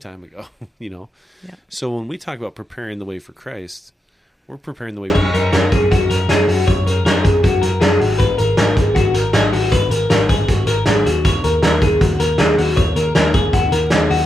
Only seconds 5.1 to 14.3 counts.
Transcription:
<<
  \new Staff \with { instrumentName = "Clean electric guitar" } { \time 4/4 \key fis \major \tempo 4 = 157 cis''8 ais'8 ais'8 gis'8 fis'8 ais'8 gis'8 fis'8 | cis''8 ais'8 ais'8 gis'8 fis'8 ais'8 gis'8 fis'8 | b'8 ais'8 ais'8 gis'8 fis'8 ais'8 gis'8 fis'8 | b'8 ais'8 ais'8 gis'8 fis'8 ais'8 gis'8 fis'8 |
cis''8 ais'8 ais'8 gis'8 fis'8 ais'8 gis'8 fis'8 | cis''8 ais'8 ais'8 gis'8 fis'8 ais'8 gis'8 fis'8 | }
  \new Staff \with { instrumentName = "Picked electric bass" } { \clef bass \time 4/4 \key fis \major fis,8 fis,8 fis,8 fis,8 fis,8 fis,8 fis,8 fis,8 | fis,8 fis,8 fis,8 fis,8 fis,8 fis,8 fis,8 gis,,8~ | gis,,8 gis,,8 gis,,8 gis,,8 gis,,8 gis,,8 gis,,8 gis,,8 | gis,,8 gis,,8 gis,,8 gis,,8 gis,,8 gis,,8 gis,,8 dis,8~ |
dis,8 dis,8 dis,8 dis,8 dis,8 dis,8 dis,8 dis,8 | dis,8 dis,8 dis,8 dis,8 dis,8 dis,8 dis,8 dis,8 | }
  \new DrumStaff \with { instrumentName = "Drums" } \drummode { \time 4/4 <cymc bd>8 hh8 <hh sn>8 <hh bd>8 <hh bd>8 hh8 <hh sn>8 hho8 | <hh bd>8 hh8 <hh sn>8 <hh bd>8 <hh bd>8 hh8 <hh sn>8 hho8 | <hh bd>8 hh8 <hh sn>8 <hh bd>8 <hh bd>8 hh8 <hh sn>8 hho8 | <hh bd>8 hh8 <hh sn>8 <hh bd>8 <hh bd>8 hh8 <hh sn>8 hh8 |
<hh bd>8 hh8 <hh sn>8 <hh bd>8 <hh bd>8 hh8 <hh sn>8 hho8 | <hh bd>8 hh8 <hh sn>8 <hh bd>8 <hh bd>8 hh8 <hh sn>8 hho8 | }
>>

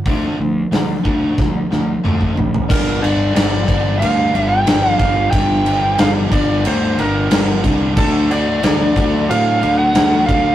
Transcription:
<<
  \new Staff \with { instrumentName = "Electric slide guitar" } { \time 4/4 \key d \phrygian \tempo 4 = 91 r1 | \key g \minor bes'8 d''8 d''4 f''8. g''8. f''8 | g''4 f''8 d''8 c''8 bes'4 r8 | a'8 d''8 d''4 f''8. fis''8. f''8 | }
  \new Staff \with { instrumentName = "Reed electric piano" } { \time 4/4 \key d \phrygian r1 | \key g \minor <d' g' bes' d''>8 <d' g' bes' d''>8 <d' g' bes' c''>8 <d' g' bes' c''>8 <d' g' bes' d''>8 <d' g' bes' e''>8 <d' g' bes' d''>8 <d' g' bes' f''>8 | <d' g' bes' e''>8 <d' g' bes' c''>8 <d' g' bes' d''>8 <d' g' bes' d''>8 <d' g' bes' d''>8 <d' g' bes' d''>8 <d' g' bes' d''>8 <d' g' bes' d''>8 | <d' fis' a' d''>8 <d' fis' a' d''>8 <d' fis' a' d''>8 <d' fis' a' d''>8 <d' fis' a' c''>8 <d' fis' a' d''>8 <d' fis' a' d''>8 <d' fis' a' c''>8 | }
  \new Staff \with { instrumentName = "Distorted electric guitar" } { \clef bass \time 4/4 \key d \phrygian <d f a>8 <d f>8 <d f>8 <d f a>8 <d f>8 <d f>8 <d f a>8 <d f>8 | \key g \minor <g, d g bes d'>8 <g, d g bes d'>8 <g, d g bes d'>8 <g, d g bes d'>8 <g, d g bes d'>8 <g, d g bes d'>8 <g, d g bes d'>8 <g, d g bes d'>8 | <g, d g bes d'>8 <g, d g bes d'>8 <g, d g bes d'>8 <g, d g bes d'>8 <g, d g bes d'>8 <g, d g bes d'>8 <g, d g bes d'>8 <g, d g bes d'>8 | <d fis a d'>8 <d fis a d'>8 <d fis a d'>8 <d fis a d'>8 <d fis a d'>8 <d fis a d'>8 <d fis a d'>8 <d fis a d'>8 | }
  \new Staff \with { instrumentName = "Overdriven electric guitar" } { \clef bass \time 4/4 \key d \phrygian <d a d'>8 <d a>8 <d a>8 <d a d'>8 <d a>8 <d a>8 <d a d'>8 <d a>8 | \key g \minor <g, d g>8 <g, d g>8 <g, d g>8 <g, d g>8 <g, d g>8 <g, d g>8 <g, d g>8 <g, d g>8 | <g, d g>8 <g, d g>8 <g, d g>8 <g, d g>8 <g, d g>8 <g, d g>8 <g, d g>8 <g, d g>8 | <d a d'>8 <d a d'>8 <d a d'>8 <d a d'>8 <d a d'>8 <d a d'>8 <d a d'>8 <d a d'>8 | }
  \new Staff \with { instrumentName = "Fingered electric bass" } { \clef bass \time 4/4 \key d \phrygian d,8 d,8 d,8 d,8 d,8 d,8 d,8 a,,8 | \key g \minor g,,4 g,,8 g,,8 d,8 g,,8 g,,8 g,,8 | g,,4 g,,8 g,,8 d,8 g,,8 g,,8 c,8 | d,4 d,8 d,8 a,8 d,8 d,8 d,8 | }
  \new DrumStaff \with { instrumentName = "Drums" } \drummode { \time 4/4 <hho bd>4 <hho sn>8 bd8 <bd sn>8 sn8 toml16 bd16 tomfh16 tomfh16 | <cymc bd>8 cymc8 <cymc sn>8 <cymc bd>8 cymc8 cymc8 <cymc sn>8 <cymc bd>8 | <cymc bd>8 cymc8 <cymc sn>8 <cymc bd>8 cymc8 cymc8 <cymc sn>8 <cymc bd>8 | <cymc bd>8 cymc8 <cymc sn>8 <cymc bd>8 cymc8 cymc8 <cymc sn>8 <cymc bd>8 | }
>>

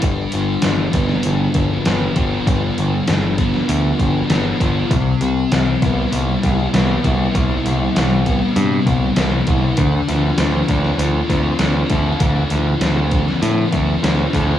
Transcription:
<<
  \new Staff \with { instrumentName = "Distorted electric guitar" } { \clef bass \time 4/4 \key g \mixolydian \tempo 4 = 98 g,8 d8 f8 b8 d8 f8 b8 f'8 | g,8 d8 f8 b8 d8 f8 b8 f'8 | c8 c8 g8 b8 c8 g8 b8 e'8 | c8 c8 g8 b8 c8 g8 b8 e'8 |
d8 f8 c'8 d'8 f8 c'8 d'8 a'8 | d8 f8 c'8 d'8 f8 c'8 d'8 a'8 | }
  \new Staff \with { instrumentName = "Picked electric bass" } { \clef bass \time 4/4 \key g \mixolydian g,,8 g,,8 g,,8 g,,8 g,,8 g,,8 g,,8 g,,8 | g,,8 g,,8 g,,4 d,8 g,,8 g,,8 g,,8 | c,8 c,8 c,8 c,8 c,8 c,8 c,8 c,8 | c,8 c,8 c,4 g,8 c,8 c,8 c,8 |
d,8 d,8 d,8 d,8 d,8 d,8 d,8 d,8 | d,8 d,8 d,4 a,8 d,8 d,8 d,8 | }
  \new DrumStaff \with { instrumentName = "Drums" } \drummode { \time 4/4 <hho bd>8 hho8 <hho sn>8 <hho bd>16 sn16 hho8 <hho bd>8 <hho sn>8 <hho bd>8 | <hho bd>8 hho8 <hho sn>8 <hho bd>16 sn16 hho8 <hho bd>8 <hho sn>8 <hho bd>8 | <hho bd>8 hho8 <hho sn>8 <hho bd>8 hho8 <hho bd>8 <hho sn>8 <hho bd>8 | <hho bd>8 hho8 <hho sn>8 <hho bd>8 hho8 <hho bd>8 <hho sn>8 <hho bd>8 |
<hho bd>8 hho8 <hho sn>8 <hho bd>16 sn16 hho8 <hho bd>8 <hho sn>8 <hho bd>8 | <hho bd>8 hho8 <hho sn>8 <hho bd>16 sn16 hho8 <hho bd>8 <hho sn>8 <hho bd>8 | }
>>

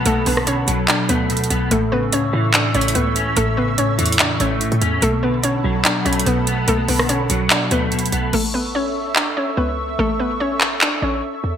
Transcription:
<<
  \new Staff \with { instrumentName = "Analog synth pad" } { \time 4/4 \key a \major \tempo 4 = 145 << { <fis'' a'' b''>1 | <e'' cis''' e'''>1~ | <e'' cis''' e'''>1 | <fis'' a'' b''>1~ |
<fis'' a'' b''>1 | <e'' cis''' e'''>1~ | <e'' cis''' e'''>1 | } \\ { a'1~ | a'1~ | a'1 | a'1~ |
a'1 | a'1~ | a'1 | } >> }
  \new Staff \with { instrumentName = "Synth pluck" } { \time 4/4 \key a \major <a a'>8 <b b'>8 <cis' cis''>4 <d' d''>8 <b b'>4. | <a a'>8 <b b'>8 <cis' cis''>4 <d' d''>8 <cis' cis''>8 <b b'>4 | <a a'>8 <b b'>8 <cis' cis''>4 <d' d''>8 <cis' cis''>4. | <a a'>8 <b b'>8 <cis' cis''>4 <d' d''>8 <cis' cis''>8 <b b'>4 |
<a a'>8 <b b'>8 <cis' cis''>4 <d' d''>8 <b b'>4. | <a a'>8 <b b'>8 <cis' cis''>4 <d' d''>8 <cis' cis''>8 <b b'>4 | <a a'>8 <b b'>8 <cis' cis''>4 <d' d''>8 <cis' cis''>4. | }
  \new Staff \with { instrumentName = "Clean electric guitar" } { \clef bass \time 4/4 \key a \major <b, a b>8 d8 b,8 fis8 b,8 a8 b,8 b8 | a,8 cis8 a,8 e8 a,8 a8 a,8 cis'8 | a,8 cis8 a,8 e8 a,8 a8 a,8 cis'8 | b,8 d8 b,8 fis8 b,8 a8 b,8 b8 |
b,8 d8 b,8 fis4 a8 b,8 b8 | r1 | r1 | }
  \new Staff \with { instrumentName = "808-style bass" } { \clef bass \time 4/4 \key a \major b,,8 b,,4 b,,8 r8 d,4 b,,8 | a,,4 cis,8 a,4 a,,8 cis,4 | a,,4. e,4 a,,8. a,16 e,8 | b,,4. b,,8 r8 b,,8 b,,4 |
b,,8 b,,4 b,,8 r8 d,4 b,,8 | a,,2~ a,,16 cis,8. cis,4 | a,,2~ a,,8 a,,8 r8 e,8 | }
  \new DrumStaff \with { instrumentName = "Drums" } \drummode { \time 4/4 hh8 hho16 ss16 hh8 hh8 <hc hh>8 hh8 \tuplet 3/2 { hh16 hh16 hh16 hh16 r16 r16 } | hh4 hh4 \tuplet 3/2 { <hc hh>16 r16 r16 hh16 hh16 hh16 } hh8 hh8 | hh4 \tuplet 3/2 { hh16 r16 r16 hh16 hh16 hh16 } <hc hh>8 hh8 hh16 hh16 hh8 | hh4 hh4 \tuplet 3/2 { <hc hh>16 r16 r16 hh16 hh16 hh16 } hh8 hh8 |
hh8 hho16 ss16 hh8 hh8 <hc hh>8 hh8 \tuplet 3/2 { hh16 hh16 hh16 hh16 r16 r16 } | cymc4 r4 hc4 r4 | r4 r8 hc8 hc4 r4 | }
>>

